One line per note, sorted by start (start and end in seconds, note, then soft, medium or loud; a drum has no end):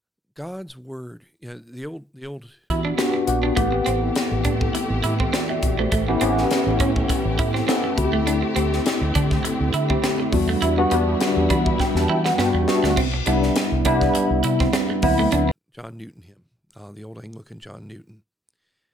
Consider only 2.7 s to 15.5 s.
2.70 2.91 E3 medium
2.70 2.98 B3 medium
2.70 2.98 D4 medium
2.70 2.98 F#4 medium
2.70 2.99 G4 medium
2.85 2.93 D4 medium
2.98 3.08 B3 medium
2.98 3.23 B3 medium
2.98 3.23 D4 medium
2.98 3.23 F#4 medium
2.98 3.23 G4 medium
2.98 snare loud
2.98 closed hi-hat medium
3.14 muted clean electric guitar stroke soft
3.27 3.49 A#1 medium
3.27 3.52 B3 medium
3.27 3.52 D4 medium
3.27 3.52 F#4 medium
3.27 3.53 G4 medium
3.27 closed hi-hat medium
3.43 3.52 D4 medium
3.56 3.79 A1 medium
3.56 5.90 C3 medium
3.56 7.94 E3 medium
3.56 3.66 A3 medium
3.56 5.90 A3 medium
3.56 4.53 B3 medium
3.56 4.54 C4 medium
3.56 4.54 E4 medium
3.56 4.54 G4 medium
3.56 5.90 G4 medium
3.56 kick medium
3.56 closed hi-hat medium
3.72 muted clean electric guitar stroke soft
3.86 4.09 A1 medium
3.86 3.96 C4 medium
3.86 closed hi-hat medium
4.16 snare loud
4.16 closed hi-hat medium
4.31 4.42 A1 medium
4.45 4.67 A2 medium
4.45 4.55 D4 medium
4.45 kick medium
4.45 closed hi-hat medium
4.61 kick medium
4.75 muted clean electric guitar stroke soft
4.75 closed hi-hat medium
4.90 5.00 A1 medium
5.03 5.26 A2 medium
5.03 5.13 E4 medium
5.03 closed hi-hat medium
5.20 5.28 C4 medium
5.20 kick medium
5.33 5.43 C4 medium
5.33 5.49 F#4 soft
5.33 5.48 D5 medium
5.33 snare loud
5.33 closed hi-hat medium
5.49 5.77 G4 medium
5.49 5.77 E5 medium
5.49 muted clean electric guitar stroke soft
5.62 5.84 A#1 medium
5.62 kick medium
5.62 closed hi-hat medium
5.79 5.87 A3 medium
5.79 6.07 E4 soft
5.79 6.07 C5 medium
5.92 6.14 A1 medium
5.92 6.02 A3 medium
5.92 10.29 A3 medium
5.92 7.96 C#4 medium
5.92 10.29 G4 medium
5.92 kick medium
5.92 closed hi-hat medium
6.08 6.19 B3 medium
6.08 6.19 C#4 medium
6.08 6.19 E4 medium
6.08 6.19 G4 medium
6.08 muted clean electric guitar stroke soft
6.21 6.43 A1 medium
6.21 7.18 B3 medium
6.21 6.31 C4 medium
6.21 7.18 C#4 medium
6.21 7.18 E4 medium
6.21 7.19 G4 medium
6.21 closed hi-hat medium
6.38 snare soft
6.51 snare loud
6.51 closed hi-hat medium
6.66 6.80 A1 medium
6.80 7.02 A2 medium
6.80 6.90 C#4 medium
6.80 kick medium
6.80 closed hi-hat medium
6.96 kick medium
7.09 muted clean electric guitar stroke soft
7.09 kick medium
7.09 closed hi-hat medium
7.25 7.39 A1 medium
7.39 7.61 A2 medium
7.39 7.49 E4 medium
7.39 kick medium
7.39 closed hi-hat medium
7.54 7.63 C4 medium
7.54 snare soft
7.68 7.92 B3 medium
7.68 7.78 C4 medium
7.68 7.93 C#4 medium
7.68 7.93 E4 medium
7.68 7.93 A4 medium
7.68 snare loud
7.68 closed hi-hat medium
7.84 muted clean electric guitar stroke soft
7.97 8.41 D2 medium
7.97 12.93 D3 medium
7.97 8.94 A3 medium
7.97 8.94 C4 medium
7.97 10.30 C4 medium
7.97 8.94 E4 medium
7.97 8.05 F#4 medium
7.97 kick loud
7.97 closed hi-hat medium
8.04 8.98 G4 medium
8.13 8.22 A3 medium
8.27 8.37 D4 medium
8.27 closed hi-hat medium
8.42 muted clean electric guitar stroke soft
8.56 8.78 D2 medium
8.56 8.66 C4 medium
8.56 closed hi-hat medium
8.73 snare soft
8.86 snare loud
8.86 closed hi-hat medium
9.01 9.11 D2 medium
9.15 9.37 D3 medium
9.15 9.25 D4 medium
9.15 kick medium
9.15 closed hi-hat medium
9.31 kick medium
9.31 snare soft
9.45 muted clean electric guitar stroke soft
9.45 closed hi-hat medium
9.60 9.70 D2 medium
9.73 9.96 D3 medium
9.73 9.84 E4 medium
9.73 closed hi-hat medium
9.89 10.25 A3 medium
9.89 10.25 C4 medium
9.89 9.98 C4 medium
9.89 10.25 E4 medium
9.89 10.25 G4 medium
9.89 kick medium
10.04 10.13 C4 medium
10.04 snare loud
10.04 closed hi-hat medium
10.20 muted clean electric guitar stroke soft
10.31 10.54 E2 medium
10.31 10.69 G3 medium
10.31 12.95 G3 medium
10.31 10.69 B3 medium
10.31 12.95 B3 medium
10.31 10.69 D4 medium
10.31 12.95 E4 medium
10.31 10.69 F#4 medium
10.31 kick medium
10.31 open hi-hat medium
10.49 10.57 A3 medium
10.61 10.84 E2 medium
10.61 10.72 E4 medium
10.61 closed hi-hat medium
10.77 10.89 G3 medium
10.77 10.89 B3 medium
10.77 10.89 D4 medium
10.77 10.89 F#4 medium
10.77 muted clean electric guitar stroke soft
10.91 11.13 E2 medium
10.91 11.88 G3 medium
10.91 11.88 B3 medium
10.91 11.01 B3 medium
10.91 11.88 D4 medium
10.91 11.89 G4 medium
10.91 closed hi-hat medium
11.21 snare loud
11.21 closed hi-hat medium
11.36 11.47 E2 medium
11.50 11.72 E3 medium
11.50 11.60 D4 medium
11.50 11.77 B5 medium
11.50 kick medium
11.50 closed hi-hat medium
11.66 kick medium
11.80 11.95 G5 medium
11.80 muted clean electric guitar stroke soft
11.80 kick medium
11.80 snare soft
11.94 12.05 E2 loud
11.94 12.09 A5 medium
11.94 snare soft
12.09 12.31 E3 medium
12.09 12.19 E4 medium
12.09 12.24 G5 medium
12.25 12.34 B3 medium
12.25 12.37 F#5 medium
12.25 snare medium
12.38 12.50 G2 medium
12.38 12.63 G3 medium
12.38 12.63 B3 medium
12.38 12.48 B3 medium
12.38 12.64 D4 medium
12.38 12.64 F#4 medium
12.38 12.66 G5 medium
12.38 snare medium
12.54 12.64 E2 medium
12.54 muted clean electric guitar stroke soft
12.68 12.92 G3 medium
12.68 12.92 B3 medium
12.68 12.93 D4 medium
12.68 12.93 F#4 medium
12.68 12.95 E5 medium
12.68 snare medium
12.83 12.94 D2 medium
12.83 12.92 A3 medium
12.83 snare medium
12.97 13.19 C2 loud
12.97 13.07 C4 medium
12.97 kick medium
12.97 crash medium
13.14 muted clean electric guitar stroke soft
13.26 13.49 C2 loud
13.26 13.76 G3 medium
13.26 13.76 B3 medium
13.26 13.76 D4 medium
13.26 13.37 D4 medium
13.26 13.76 E4 medium
13.26 closed hi-hat medium
13.43 snare soft
13.56 snare loud
13.56 closed hi-hat medium
13.72 13.82 C2 loud
13.85 14.07 C3 medium
13.85 14.83 G3 medium
13.85 14.83 B3 medium
13.85 13.96 D4 medium
13.85 14.83 D4 medium
13.85 14.83 E4 loud
13.85 kick medium
13.85 closed hi-hat medium
14.01 kick medium
14.01 snare soft
14.15 muted clean electric guitar stroke soft
14.15 closed hi-hat medium
14.30 14.41 C2 medium
14.44 14.66 C3 loud
14.44 14.54 E4 medium
14.44 closed hi-hat medium
14.60 14.69 C4 medium
14.60 kick medium
14.60 snare soft
14.73 14.83 C4 medium
14.73 snare loud
14.73 closed hi-hat medium
14.90 muted clean electric guitar stroke soft
15.02 15.25 D2 medium
15.02 15.51 F#3 medium
15.02 15.51 B3 medium
15.02 15.51 C4 medium
15.02 15.51 E4 loud
15.02 kick loud
15.02 open hi-hat medium
15.19 15.28 A3 medium
15.32 15.51 D2 loud
15.32 15.42 D4 medium
15.32 closed hi-hat medium